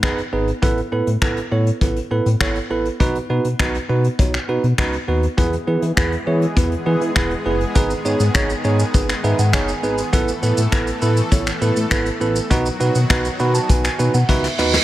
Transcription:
0.03 F#1 B3 D#4 G#4 B4, finger snap, kick, closed hi-hat
0.18 closed hi-hat
0.33 G#1 B3 D#4 G#4 B4
0.48 closed hi-hat
0.62 A1 B3 E4 A4 B4, kick, closed hi-hat
0.77 closed hi-hat
0.92 A2 B3 E4 A4 B4
1.07 A2, closed hi-hat
1.22 A1 B3 E4 A4 B4, finger snap, kick, closed hi-hat
1.37 closed hi-hat
1.51 A2 B3 E4 A4 C#5
1.66 closed hi-hat
1.81 A1 B3 E4 A4 B4, kick, closed hi-hat
1.96 closed hi-hat
2.11 A2 B3 E4 A4 B4
2.26 A2, closed hi-hat
2.41 G#1 B3 E4 A4 C#5, finger snap, kick, closed hi-hat
2.55 closed hi-hat
2.70 A1 B3 E4 A4 B4
2.85 closed hi-hat
3.00 B1 B3 D#4 F#4 B4, kick, closed hi-hat
3.15 closed hi-hat
3.30 B2 B3 D#4 F#4 B4
3.45 B2, closed hi-hat
3.59 B1 B3 D#4 F#4 B4, finger snap, kick, closed hi-hat
3.74 closed hi-hat
3.89 B2 B3 D#4 F#4 B4
4.04 closed hi-hat
4.19 B1 B3 D#4 F#4 C#5, kick, closed hi-hat
4.34 finger snap, closed hi-hat
4.49 B2 B3 D#4 F#4 B4
4.64 B2, closed hi-hat
4.78 C#2 B3 D#4 F#4 B4, finger snap, kick, closed hi-hat
4.93 closed hi-hat
5.08 D#2 B3 D#4 F#4 B4
5.23 closed hi-hat
5.38 E2 E3 G#3 B3 E4 G#4 B4, kick, closed hi-hat
5.53 closed hi-hat
5.67 E3 B3 E4 G#4 B4
5.82 E3, closed hi-hat
5.97 E2 B3 E4 G#4 B4, finger snap, kick, closed hi-hat
6.12 closed hi-hat
6.27 E3 B3 E4 G#4 C#5
6.42 closed hi-hat
6.56 E2 B3 E4 G#4 B4, kick, closed hi-hat
6.72 closed hi-hat
6.86 E3 B3 E4 G#4 B4
7.01 E3, closed hi-hat
7.16 E1 B3 E4 G#4 B4, finger snap, kick, closed hi-hat
7.31 closed hi-hat
7.45 F#1 B3 E4 G#4 B4
7.61 closed hi-hat
7.75 G#1 D#3 B3 D#4 G#4 B4, kick, closed hi-hat, shaker
7.90 closed hi-hat, shaker
8.05 G#2 B3 D#4 G#4 C#5, shaker
8.20 G#2, closed hi-hat, shaker
8.34 G#1 B3 D#4 G#4 C#5, finger snap, kick, closed hi-hat, shaker
8.50 closed hi-hat, shaker
8.64 G#2 B3 D#4 G#4 C#5, shaker
8.79 closed hi-hat, shaker
8.94 G#1 B3 D#4 G#4 B4, kick, closed hi-hat, shaker
9.09 finger snap, closed hi-hat, shaker
9.24 G#2 B3 D#4 G#4 B4 E5, shaker
9.39 G#2 F#5, closed hi-hat, shaker
9.53 F#1 B3 D#4 G#4 C#5 G#5, finger snap, kick, closed hi-hat, shaker
9.68 closed hi-hat, shaker
9.83 G#1 B3 D#4 G#4 B4, shaker
9.98 closed hi-hat, shaker
10.13 A1 E3 A3 B3 E4 A4 B4, kick, closed hi-hat, shaker
10.28 closed hi-hat, shaker
10.42 A2 B3 E4 A4 B4, shaker
10.57 A2, closed hi-hat, shaker
10.72 A1 B3 E4 A4 B4, finger snap, kick, closed hi-hat, shaker
10.87 closed hi-hat, shaker
11.02 A2 B3 E4 A4 B4, shaker
11.17 closed hi-hat, shaker
11.31 A1 B3 E4 A4 C#5, kick, closed hi-hat, shaker
11.47 finger snap, closed hi-hat, shaker
11.61 A2 B3 E4 A4 B4, shaker
11.76 A2, closed hi-hat, shaker
11.91 G#1 B3 E4 A4 B4, finger snap, kick, closed hi-hat, shaker
12.06 closed hi-hat, shaker
12.21 A1 B3 E4 A4 B4, shaker
12.36 closed hi-hat, shaker
12.50 B1 D#3 F#3 B3 D#4 F#4 B4, kick, closed hi-hat, shaker
12.66 closed hi-hat, shaker
12.80 B2 B3 D#4 F#4 B4, shaker
12.95 B2, closed hi-hat, shaker
13.10 B1 B3 D#4 F#4 B4, finger snap, kick, closed hi-hat, shaker
13.25 closed hi-hat, shaker
13.39 B2 B3 D#4 F#4 B4 B5, shaker
13.55 A5, closed hi-hat, shaker
13.69 B1 B3 D#4 F#4 B4 G#5, kick, closed hi-hat, reverse cymbal, shaker
13.85 finger snap, closed hi-hat, shaker
13.99 B2 B3 D#4 F#4 B4, shaker
14.14 B2 F#5, closed hi-hat, shaker
14.29 C#2 B3 D#4 F#4 B4 E5, kick, snare
14.44 snare
14.58 D#2 B3 D#4 F#4 B4 D#5, snare
14.74 snare

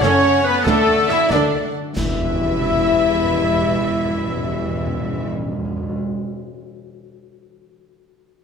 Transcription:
Already playing: F#2 A3 C#4 C#5 F#5
0.01 F#1 C#4 F#4 A4 C#5, concert bass drum, snare
0.24 F#1 A4
0.44 A3 B3 B4
0.64 D2 D3 A3 D4 A4 D5, concert bass drum, snare
0.68 A3
0.88 D2 D4 A4
1.07 D2 E4 F#4 A4 E5, snare
1.30 D2 D4 A4 D5, concert bass drum, snare
1.52 D2 F#4 A4
1.76 D4
1.96 E2 E3 E4 G4 B4 E5, concert bass drum, snare, crash
2.04 E2 G3
2.10 E2 B3
2.16 E2 E4
2.22 E2 B4
2.29 E2
2.35 E2
2.42 E2
2.49 E2
2.55 E2
2.61 E2, high tom
2.68 E2, mid tom
2.74 E2
2.81 E2
2.87 E2
2.93 E2
2.99 E2
3.05 E2
3.12 E2
3.18 E2
3.24 E2
3.31 E2
3.37 E2
3.44 E2
3.49 E2
3.56 E2
3.62 E2
3.69 E2
3.74 E2
3.81 E2
3.87 E2
3.93 E2
3.99 E2
4.05 E2
4.12 E2
4.18 E2
4.24 E2
4.29 E2
4.37 E2
4.42 E2
4.48 E2
4.55 E2
4.62 E2
4.68 E2
4.74 E2
4.80 E2
4.86 E2
4.93 E2
5.00 E2
5.07 E2
5.13 E2
5.20 E2
5.26 E2
5.33 E2
5.39 E2
5.45 E2
5.52 E2
5.59 E2
5.65 E2
5.71 E2
5.77 E2
5.83 E2
5.89 E2
5.96 E2

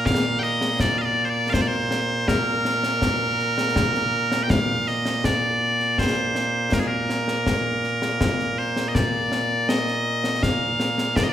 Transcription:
Already playing: A#2 A#3
0.06 F5, concert bass drum, snare
0.39 D#5 G5, snare
0.61 snare
0.80 D5, concert bass drum, snare
0.98 D#5 F5
1.05 D5
1.25 C5
1.29 D5
1.50 C5 F5
1.54 concert bass drum, snare
1.61 D5
1.68 C5
1.91 snare
2.28 A#4, concert bass drum, snare
2.65 snare
2.83 snare
3.02 concert bass drum, snare
3.39 snare
3.58 snare
3.76 concert bass drum, snare
3.95 snare
4.32 snare
4.43 G5
4.50 F5, concert bass drum, snare
4.87 D#5, snare
5.05 snare
5.24 D5, concert bass drum, snare
5.80 snare
5.98 C5, concert bass drum, snare
6.35 snare
6.72 A#4, concert bass drum, snare
6.80 G#4
6.88 A#4
7.10 snare
7.28 snare
7.46 concert bass drum, snare
7.84 snare
8.02 snare
8.21 concert bass drum, snare
8.39 snare
8.58 C5
8.76 snare
8.88 D#5
8.95 D5, concert bass drum, snare
9.32 snare
9.69 D#5, snare
9.87 snare
10.24 snare
10.43 F5, concert bass drum, snare
10.80 snare
10.98 snare
11.16 D5, concert bass drum, snare
11.23 D#5
11.29 D5

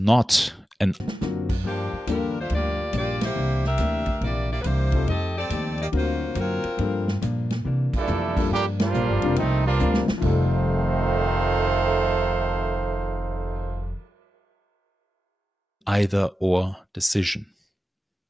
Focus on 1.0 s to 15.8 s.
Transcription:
1.06 muted upright bass stroke, snare
1.21 F#2 D3 F#3 A#3 C4 D4 F4 F#4 A#4, snare, hi-hat pedal
1.49 kick, crash
1.63 G2 F3 A#3 D4, kick
1.67 F3 D4 G4
1.93 muted upright bass stroke
2.07 D#2 G2 F3 G3 A#3 D4 F4 A4, kick, hi-hat pedal, ride
2.11 G3 D4 F4 A#4
2.41 A3 D4 F4 C5
2.50 D2 G2 F3 A#3 D4, kick, ride
2.55 A#3 F4 G4 D5
2.93 A#1 G2 F3 A#3 D4, kick, hi-hat pedal, ride
2.98 A#3 F4 G4 D5
3.21 E4 G4 C5, snare, ride
3.25 A#3
3.35 C2 C3 E3 A#3 D4
3.64 D4 G4 A#4 E5, snare
3.78 D2 C3 E3 A#3, kick, snare, hi-hat pedal, ride
3.82 D4
4.06 kick, ride
4.21 A#1 C3 E3 A#3 D4 E4 G4 D5, kick, ride
4.52 A#3 E4 G4 D5
4.62 C2 C3 A#3 B4 C5, kick, hi-hat pedal, ride
4.66 E3 A#3 D4 E4 G4
4.92 G3 C4 D#4 F4 A4, kick, ride
5.07 F2 F3 A3 C4 D#4 G4 A4 D#5, kick, ride
5.11 G4
5.37 C4 G4 A4 D5
5.50 D#2 F3 A3 D#4, kick, hi-hat pedal, ride
5.54 G4
5.78 A#3 D#4, ride
5.82 G4 D5
5.92 D2 D3 F#3 A#3 C4 D4 F#4 A#4 F5, kick, ride
5.97 A#3 F4 F#4 C5
6.34 F#2 D3 A#3 C4 F#4, kick, hi-hat pedal, ride
6.40 F#3 C4 F4 A#4
6.64 muted upright bass stroke, ride
6.77 G2 F3 G3 A#3 D4 F4 A4, kick, ride
7.08 snare
7.22 G2 A#2 F3 A#3 D4, kick, hi-hat pedal, ride
7.50 snare, ride
7.65 C3 E3 A#3 D4
7.93 A#2 E3 A3, muted upright bass stroke, kick, crash
7.97 G3 D4 E4 A4
8.07 F2 C3 E3 A#3 D4, hi-hat pedal
8.36 G3 A#3 D4 F4 A4, kick, crash
8.51 G2 A#2 D3 F3 G3 A#3 D4 G4, kick
8.79 A#2 D3 F3, snare, ride
8.83 G3 A#3 D4 F4
8.94 A#1 G2 F3 A#3 D4, hi-hat pedal
9.09 G1
9.22 F1 G3 C4 D4 F4 A#4, ride
9.36 C2 C3 D#3 A3 C4 D#4, kick, ride
9.40 F3 A#3 D4
9.65 G2 A#2 F3 G3 A#3 D4 F4
9.79 D2 C3 F3 G3 A#3 C4 D4 F4 A#4, hi-hat pedal
9.94 snare
10.08 muted upright bass stroke, snare
10.18 F1 F2 F3
10.22 F2 C3 D#3 G3 A3 D#4 A4 C5 D5 F5, kick, crash
10.27 A3 D#4 A4
10.50 cymbal swell

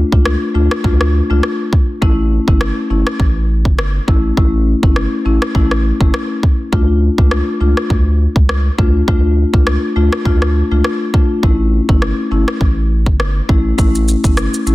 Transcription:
0.12 C#2 A3 D4 F4, kick
0.26 cross-stick
0.55 D2 A3 D4 F4
0.71 cross-stick
0.84 D2 A3 D4 F4, kick
1.01 cross-stick
1.30 C#2 A3 D4 F4
1.43 cross-stick
1.73 kick
2.02 A1 A3 C#4 E4, kick
2.48 G1 A3 C#4 E4, kick
2.61 cross-stick
2.90 G1 A3 C#4 E4
3.07 cross-stick
3.20 A1, kick
3.65 G1, kick
3.79 cross-stick
4.08 A1 A3 C#4 E4, kick
4.37 A1 A3 C#4 E4, kick
4.83 G1 A3 C#4 E4, kick
4.96 cross-stick
5.25 A1 A3 C#4 E4
5.42 cross-stick
5.55 A1 A3 C#4 E4, kick
5.71 cross-stick
6.01 G1 A3 C#4 E4, kick
6.14 cross-stick
6.43 kick
6.72 D2 A3 D4 F4, kick
7.18 C#2 A3 D4 F4, kick
7.31 cross-stick
7.60 C#2 A3 D4 F4
7.77 cross-stick
7.90 D2, kick
8.36 C#2, kick
8.49 cross-stick
8.78 D2 A3 D4 F4, kick
9.08 D2 A3 D4 F4, kick
9.53 C#2 A3 D4 F4, kick
9.67 cross-stick
9.96 D2 A3 D4 F4
10.13 cross-stick
10.25 D2 A3 D4 F4, kick
10.42 cross-stick
10.71 C#2 A3 D4 F4
10.84 cross-stick
11.14 A3 D4 F4, kick
11.43 A1 A3 C#4 E4, kick
11.89 G1 A3 C#4 E4, kick
12.02 cross-stick
12.31 G1 A3 C#4 E4
12.48 cross-stick
12.61 A1, kick
13.06 G1, kick
13.20 cross-stick
13.49 A1 A3 C#4 E4, kick
13.78 A1 A3 C#4 E4, kick, shaker
13.95 shaker
14.08 shaker
14.24 G1 A3 C#4 E4, kick, shaker
14.37 cross-stick, shaker
14.54 shaker
14.66 A1 A3 C#4 E4, shaker

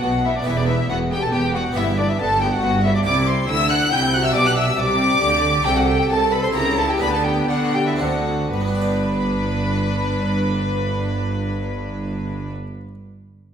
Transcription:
Already playing: B3 D4 F#4 G4 F#5
0.03 B1 B2 B3
0.25 B3 E4 E5
0.36 D4 D5
0.42 B3 E4 G4 E5
0.46 E1 E2 B3 E4 E5
0.57 D4 D5
0.67 B3 E4 E5
0.89 E1 E2 B3 F#4 F#5
1.10 B3 G4 G5
1.22 A4 A5
1.32 E1 E2 B3 G4 G5
1.54 B3 F#4 F#5
1.72 G1 B3 E4 G4 E5
1.76 G2 B3 E4 E5
1.98 B3 D4 D5
2.09 E4 E5
2.19 G1 G2 B3 A4 A5
2.41 B3 G4 G5
2.51 F#4 F#5
2.62 G1 G2 B3
2.84 B3 E4 E5
2.95 D4 D5
3.03 C2 C3 E4 G4 D5 D6
3.27 C5 C6
3.48 D2 D3 E4 E5 E6
3.70 F#5 F#6
3.91 C2 C3 E4 G5 G6
4.13 F#4 F#5 F#6
4.25 E5 E6
4.32 B1 B2 D4 G4 D5 D6
4.36 D6
4.46 F#5 F#6
4.57 E5 E6
4.78 C2 C3 G4 D5 D6
5.21 D2 D3
5.62 C2 C3 E4 A4 G5
5.66 G4
5.76 F#4 F#5
5.87 G4 G5
6.09 C2 A4 A5
6.32 B4 B5
6.43 C5 C6
6.52 C#2 C#3 E4 G4 A#4 A#5
6.78 A4 A5
6.90 G4 G5
6.98 D2 D3 B3 D4 G4 B4 B5
7.02 D3 B3
7.13 A4 A5
7.24 G4 G5
7.49 D3 D4 F#4 F#5
7.75 G4 G5
7.87 E4 E5
7.96 D2 D3 C4 D4 A4 F#5
8.00 D3 C4 F#4
8.53 G1 G2 G3 D4 B4 B5
8.61 B3
8.67 D4
8.75 G4
8.81 D5

